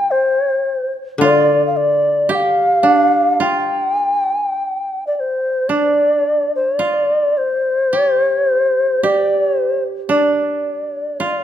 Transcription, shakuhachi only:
0.00 0.12 G5 loud
0.11 0.92 C5 medium
1.23 1.65 D5 medium
1.67 1.78 F5 soft
1.76 2.32 D5 medium
2.31 3.43 F5 medium
2.31 2.36 G5 medium
3.42 4.03 G5 medium
4.03 4.15 G#5 medium
4.15 4.36 G5 medium
4.36 4.48 G#5 medium
4.48 5.06 G5 medium
5.07 5.15 D5 soft
5.15 5.21 D5 medium
5.20 5.71 C5 medium
5.69 6.52 D5 medium
6.55 6.78 C5 medium
6.78 7.39 D5 medium
7.37 7.96 C5 medium
7.96 8.11 C#5 medium
8.11 8.29 C5 medium
8.29 8.44 C#5 medium
8.44 9.05 C5 medium
9.04 9.56 D5 medium
9.56 9.84 C5 medium
10.10 11.43 D5 medium

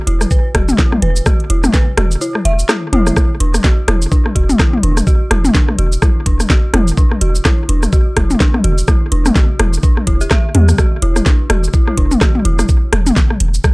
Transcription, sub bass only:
0.07 0.25 E1 medium
0.55 0.73 E1 loud
1.02 1.20 E1 loud
1.50 1.68 E1 loud
1.98 2.16 E1 loud
2.45 2.63 E1 medium
2.93 3.11 E1 medium
3.40 3.58 E1 loud
3.88 4.06 E1 loud
4.36 4.54 E1 loud
4.83 5.01 E1 loud
5.31 5.49 E1 loud
5.78 5.97 E1 loud
6.26 6.44 E1 loud
6.73 6.92 E1 loud
7.21 7.39 E1 loud
7.69 7.87 E1 loud
8.17 8.35 E1 loud
8.64 8.82 E1 loud
9.12 9.30 E1 loud
9.59 9.78 E1 medium
10.07 10.25 E1 medium
10.55 10.73 E2 loud
11.02 11.21 E1 loud
11.50 11.68 E1 loud
11.97 12.16 E1 loud
12.45 12.63 E1 loud
12.93 13.11 E1 loud
13.40 13.59 E1 medium

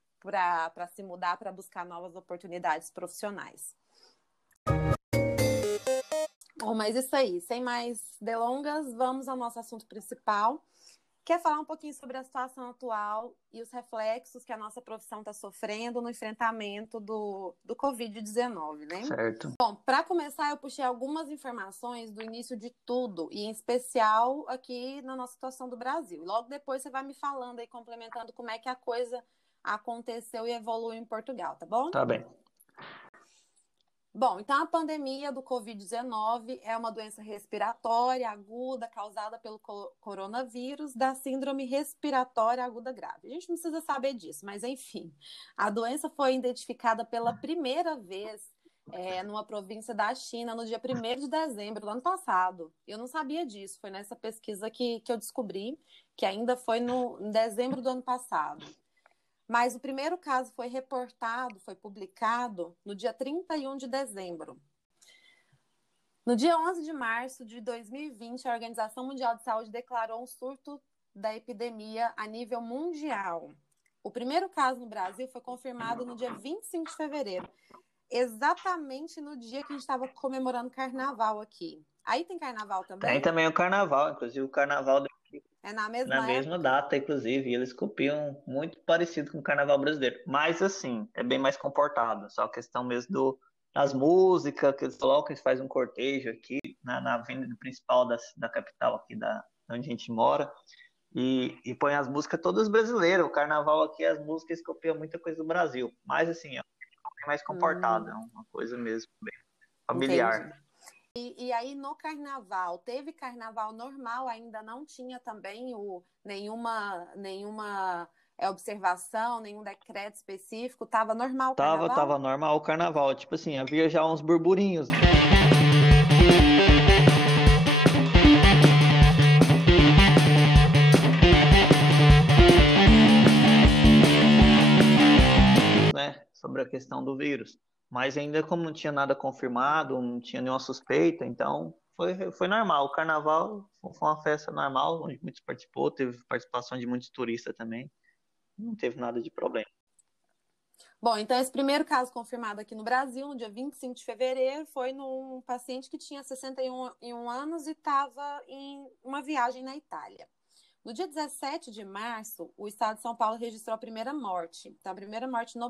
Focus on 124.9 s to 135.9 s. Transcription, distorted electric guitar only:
125.02 125.12 F3 medium
125.02 125.13 F4 loud
125.12 125.20 D3 medium
125.12 125.23 D4 loud
125.21 125.32 D3 medium
125.31 125.41 G3 medium
125.31 125.42 G4 medium
125.41 125.50 D3 medium
125.51 125.59 D3 medium
125.61 125.71 D3 medium
125.72 125.80 D3 medium
125.81 125.97 D3 medium
126.10 126.19 D3 medium
126.19 126.38 F3 medium
126.19 126.39 F4 loud
126.38 126.58 D3 medium
126.38 126.58 D4 loud
126.58 126.68 G3 medium
126.58 126.68 G4 loud
126.67 126.77 D3 medium
126.67 126.78 D4 loud
126.78 126.88 D3 medium
126.87 126.97 G3 medium
126.87 126.97 G4 loud
126.97 127.06 D3 medium
127.07 127.15 D3 medium
127.17 127.25 D3 medium
127.26 127.36 D3 medium
127.37 127.52 D3 medium
127.67 127.81 D3 medium
127.94 muted distorted electric guitar stroke medium
128.14 128.22 F3 medium
128.14 128.23 F4 loud
128.23 128.32 D3 medium
128.23 128.33 D4 loud
128.34 128.43 D3 medium
128.43 128.52 G3 medium
128.43 128.52 G4 loud
128.52 128.60 D3 medium
128.61 128.70 D3 medium
128.71 128.80 D3 medium
128.81 128.89 D3 medium
128.90 129.06 D3 medium
129.19 129.35 D3 medium
129.49 muted distorted electric guitar stroke medium
129.67 129.77 F3 medium
129.67 129.77 F4 loud
129.78 129.87 D3 medium
129.78 129.87 D4 loud
129.88 129.97 D3 medium
129.97 130.06 G3 medium
129.97 130.07 G4 medium
130.07 130.16 D3 medium
130.17 130.25 D3 medium
130.27 130.35 D3 medium
130.36 130.44 D3 medium
130.46 130.61 D3 medium
130.75 130.90 D3 medium
131.03 muted distorted electric guitar stroke medium
131.22 131.31 F3 medium
131.22 131.32 F4 loud
131.32 131.41 D3 loud
131.32 131.42 D4 loud
131.42 131.52 D3 medium
131.52 131.61 G3 medium
131.52 131.62 G4 medium
131.61 131.69 D3 medium
131.70 131.80 D3 medium
131.81 131.89 D3 medium
131.90 131.98 D3 medium
131.99 132.15 D3 medium
132.29 132.37 D3 medium
132.38 132.56 F3 medium
132.38 132.58 F4 medium
132.57 132.76 D3 medium
132.57 132.77 D4 loud
132.76 132.86 G3 medium
132.76 132.86 G4 loud
132.86 133.05 D3 medium
132.86 133.05 A3 medium
132.86 133.05 D4 medium
133.06 133.22 D3 medium
133.06 133.23 A3 medium
133.23 133.42 D3 medium
133.23 133.42 A3 medium
133.44 133.62 D3 medium
133.44 133.62 A3 medium
133.44 133.64 D4 medium
133.63 133.81 D3 medium
133.63 133.81 A3 medium
133.84 134.01 D3 medium
133.84 134.01 A3 medium
134.02 134.21 D3 medium
134.02 134.21 A3 medium
134.02 134.22 D4 medium
134.22 134.38 D3 medium
134.22 134.40 A3 medium
134.39 134.57 D3 medium
134.39 134.58 A3 loud
134.39 134.60 D4 medium
134.58 134.77 D3 medium
134.58 134.77 A3 medium
134.78 134.96 D3 medium
134.78 134.97 A3 medium
134.98 135.17 D3 medium
134.98 135.17 A3 medium
134.98 135.17 D4 loud
135.17 135.35 C3 medium
135.17 135.36 G3 loud
135.17 135.37 C4 loud
135.37 135.55 C3 medium
135.37 135.55 G3 medium
135.55 135.74 G#2 medium
135.55 135.74 D#3 medium
135.55 135.76 G#3 medium
135.75 135.91 G#2 medium
135.75 135.91 D#3 medium

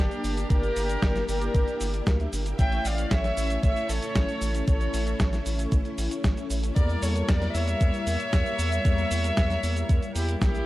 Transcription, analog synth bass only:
0.24 0.45 G1 loud
0.50 0.71 G1 loud
0.76 0.97 G1 medium
1.02 1.23 G1 medium
1.28 1.49 G1 medium
1.55 1.65 G1 loud
1.81 2.01 G1 medium
2.07 2.27 D2 medium
2.33 2.53 G1 medium
2.59 2.79 A1 loud
2.85 3.05 A1 medium
3.11 3.32 A1 medium
3.37 3.58 A1 medium
3.63 3.74 A1 medium
3.89 4.00 A1 medium
4.15 4.26 A1 loud
4.41 4.62 A1 loud
4.68 4.88 A1 loud
4.94 5.14 A1 medium
5.20 5.40 A1 medium
5.46 5.66 A1 medium
5.72 5.82 A1 loud
5.98 6.08 A1 medium
6.24 6.34 A1 medium
6.50 6.71 A1 loud
6.76 6.97 E2 loud
7.02 7.23 E2 loud
7.29 7.49 E2 medium
7.55 7.75 E2 medium
7.81 7.91 E2 loud
8.07 8.17 E2 medium
8.33 8.43 E2 loud
8.59 8.79 E2 loud
8.85 9.06 E2 loud
9.11 9.32 E2 medium
9.37 9.58 E2 medium
9.63 9.84 E2 medium
9.89 10.00 E2 medium
10.15 10.36 E2 medium
10.42 10.62 A#1 medium

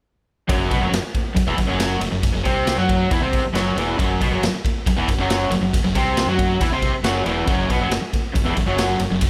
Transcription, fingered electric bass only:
0.49 0.69 F#1 medium
0.72 0.80 B1 loud
0.81 0.91 F#1 medium
0.92 1.02 F#1 medium
1.03 muted fingered electric bass stroke soft
1.36 1.46 F#1 medium
1.47 1.57 E1 medium
1.58 1.68 F#1 medium
1.69 1.99 F#1 medium
2.01 2.11 F#1 medium
2.12 2.32 F#1 medium
2.34 2.44 F#1 medium
2.46 2.76 C2 medium
2.78 3.08 F#2 loud
3.11 3.21 E2 medium
3.21 3.42 C2 loud
3.43 muted fingered electric bass stroke soft
3.54 3.74 F#1 medium
3.75 3.96 E1 loud
3.99 4.19 F#1 loud
4.21 4.31 B1 loud
4.31 4.41 F#1 medium
4.42 4.52 F#1 medium
4.53 muted fingered electric bass stroke soft
4.86 4.96 F#1 medium
4.96 5.06 E1 loud
5.08 5.17 F#1 medium
5.18 5.48 F#1 medium
5.50 5.60 F#1 medium
5.61 5.81 F#1 medium
5.84 5.94 F#1 medium
5.96 6.26 C2 medium
6.26 6.57 F#2 loud
6.61 6.70 E2 medium
6.71 6.91 C2 loud
6.93 muted fingered electric bass stroke soft
7.03 7.24 F#1 loud
7.26 7.46 E1 loud
7.47 7.68 F#1 medium
7.70 7.79 B1 medium
7.79 7.90 F#1 medium
7.91 8.01 F#1 medium
8.02 muted fingered electric bass stroke soft
8.36 8.45 F#1 medium
8.45 8.56 E1 loud
8.57 8.66 F#1 medium
8.67 8.98 F#1 medium
9.00 9.10 F#1 medium
9.11 9.30 F#1 medium

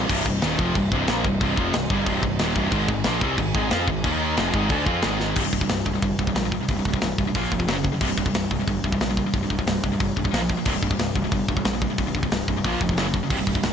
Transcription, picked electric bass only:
0.09 0.25 C1 loud
0.25 0.41 C1 medium
0.43 0.58 D#1 loud
0.59 0.74 F1 medium
0.75 0.90 C1 medium
0.91 1.07 C1 loud
1.08 1.24 A#1 loud
1.24 1.40 C1 medium
1.41 1.56 C1 loud
1.57 1.73 F1 loud
1.74 1.89 C1 medium
1.90 2.05 G1 medium
2.06 2.22 C1 medium
2.22 2.38 C1 medium
2.41 2.55 D#1 medium
2.56 2.71 C1 loud
2.72 2.88 G#1 medium
2.88 3.04 G#1 medium
3.06 3.21 A#1 loud
3.21 3.37 C2 loud
3.38 3.53 G#1 medium
3.55 3.70 G#1 loud
3.72 3.87 F2 loud
3.87 4.03 G#1 medium
4.04 4.35 D#2 loud
4.37 4.53 F1 loud
4.54 4.69 G#1 loud
4.70 4.86 D2 medium
4.86 5.02 F2 loud
5.04 5.35 G#1 medium
5.36 5.47 C1 medium
5.53 5.63 C1 medium
5.70 5.80 C1 medium
5.86 5.97 C1 medium
6.02 6.13 G1 medium
6.19 6.29 C1 medium
6.35 6.56 A#1 medium
6.68 6.79 C1 medium
6.85 6.96 C1 medium
7.02 7.12 C1 medium
7.18 7.29 C1 medium
7.35 7.45 A#1 medium
7.52 7.68 F1 medium
7.68 7.89 F#1 medium
8.01 8.11 C1 medium
8.18 8.28 C1 loud
8.34 8.44 C1 medium
8.51 8.61 C1 medium
8.67 8.78 G1 medium
8.84 8.95 C1 medium
9.01 9.21 A#1 medium
9.33 9.44 C1 medium
9.50 9.61 C1 medium
9.67 9.77 C1 medium
9.84 9.94 C1 medium
10.00 10.10 G1 medium
10.17 10.27 C1 medium
10.33 10.54 A#1 medium
10.66 10.76 C1 medium
10.82 10.93 C1 medium
10.99 11.09 C1 medium
11.15 11.26 C1 medium
11.32 11.42 G1 medium
11.48 11.59 C1 medium
11.65 11.86 A#1 medium
11.98 12.09 C1 medium
12.15 12.25 C1 medium
12.31 12.42 C1 medium
12.48 12.59 C1 medium
12.64 12.75 A#1 medium
12.81 12.98 F1 medium
12.98 13.19 F#1 medium
13.30 13.41 C1 medium
13.47 13.58 C1 medium
13.63 13.72 C1 medium

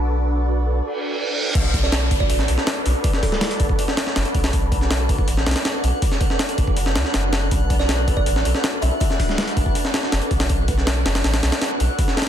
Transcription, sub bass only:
0.00 0.81 B1 medium
1.55 2.10 B1 loud
2.11 2.28 F#1 loud
2.30 2.47 A1 loud
2.49 2.57 B1 medium
2.86 2.94 B1 loud
3.60 3.77 F#1 loud
4.16 4.24 F#1 medium
4.35 4.51 B1 medium
4.53 5.08 B1 loud
5.09 5.26 F#1 loud
5.28 5.45 A1 loud
5.46 5.55 B1 medium
5.83 5.92 B1 loud
6.58 6.97 F#1 loud
6.95 7.04 D2 medium
7.14 7.50 F#1 medium
7.51 8.06 B1 loud
8.08 8.24 F#1 loud
8.26 8.43 A1 loud
8.45 8.53 B1 medium
8.82 8.90 B1 loud
9.57 9.73 F#1 loud
10.12 10.21 F#1 medium
10.31 10.48 B1 medium
10.50 11.04 B1 loud
11.05 11.22 F#1 loud
11.24 11.41 A1 loud
11.43 11.51 B1 medium
11.80 11.88 B1 loud

